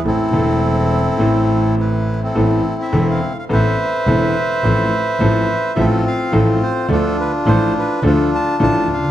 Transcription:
<<
  \new Staff \with { instrumentName = "Bandoneon" } { \time 4/4 \key a \minor \tempo 4 = 105 << { a'2. b'8. a'16~ | a'8. e''8 f''8 f''16 e''2~ | e''2 a'8 f''8 a'8 c''8 | a'8 b'8 c''8 b'8 a'8 a''8 a''8 f''8 | } \\ { <c' e'>2. e'8. <c' e'>16~ | <c' e'>4.~ <c' e'>16 r16 <b' c''>2~ | <b' c''>2 <c' f'>2 | <d' f'>2 <d' f'>2 | } >> }
  \new Staff \with { instrumentName = "Grand piano" } { \clef bass \time 4/4 \key a \minor <a,, a, e a c' a'>8 <e,, e, e a c' a'>4. <a,, a, e a c' a'>2 | <a,, a, e b c' a'>8 r8 <e,, e, e b c' a'>8 r8 <a,, a, e b c' a'>8 r8 <e,, e, e b c' a'>8 r8 | <a,, a, f a c' a'>8 r8 <a,, a, f a c' a'>8 r8 <a,, a, f a c' a'>8 r8 <a,, a, f a c' a'>8 r8 | <d, d f a d' a'>8 r8 <a,, a, f a d' a'>8 r8 <d, d f a d' a'>8 r8 <a,, a, f a d' a'>8 r32 cis,32 d,32 r32 | }
  \new Staff \with { instrumentName = "Double bass" } { \clef bass \time 4/4 \key a \minor a,,8 e,,4. a,,2 | a,,8 r8 e,,8 r8 a,,8 r8 e,,8 r8 | a,,8 r8 a,,8 r8 a,,8 r8 a,,8 r8 | d,8 r8 a,,8 r8 d,8 r8 a,,8 d,8 | }
>>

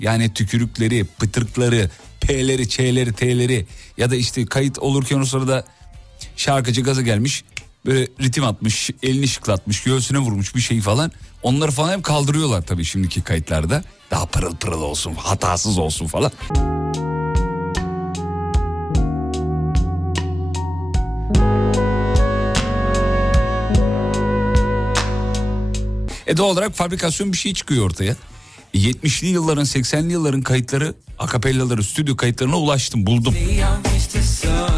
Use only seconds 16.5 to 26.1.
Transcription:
<<
  \new Staff \with { instrumentName = "Flugelhorn" } { \time 6/8 \key gis \dorian \tempo 4. = 50 gis'8 ais'4 fis'8 gis'4 | fis'2~ fis'8 r8 | gis'8 b'8 cis''8 cis''4. | b'2~ b'8 r8 | }
  \new Staff \with { instrumentName = "Tine electric piano" } { \time 6/8 \key gis \dorian << { r2. | r2 ais''8 fis''8 | r2. | r2. | } \\ { <dis cis' fis' eis''>2. | <dis cis' fis' eis''>2. | <gis fis' gis' b'>2. | <gis fis' b' cis''>2. | } >> }
  \new Staff \with { instrumentName = "Horn section" } { \time 6/8 \key gis \dorian r2. | r2. | <b dis' fis'>2.~ | <b dis' fis'>2~ <b dis' fis'>8 r8 | }
  \new Staff \with { instrumentName = "Upright bass" } { \clef bass \time 6/8 \key gis \dorian dis,4 eis,8 eis,4 e,8 | dis,4 eis,4. a,,8 | gis,,4. fis,,4 a,,8 | gis,,2. | }
  \new DrumStaff \with { instrumentName = "Drums" } \drummode { \time 6/8 <hh bd>8 hh8 <hh bd>8 <hh ss>8 hh8 <hh bd>8 | <hh bd>8 hh8 <hh bd>8 <hh ss>8 hh8 <hh bd>8 | <hh bd>8 hh8 <hh bd>8 <hc hh>8 hh8 <hh bd>8 | <hh bd>8 hh8 <hh bd>8 <hc hh>8 hh8 hh8 | }
>>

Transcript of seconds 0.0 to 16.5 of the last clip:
Yani tükürükleri pıtırkları P'leri Ç'leri T'leri ya da işte kayıt olurken o sırada şarkıcı gaza gelmiş böyle ritim atmış elini şıklatmış göğsüne vurmuş bir şey falan. Onları falan hep kaldırıyorlar tabii şimdiki kayıtlarda. Daha pırıl pırıl olsun hatasız olsun falan.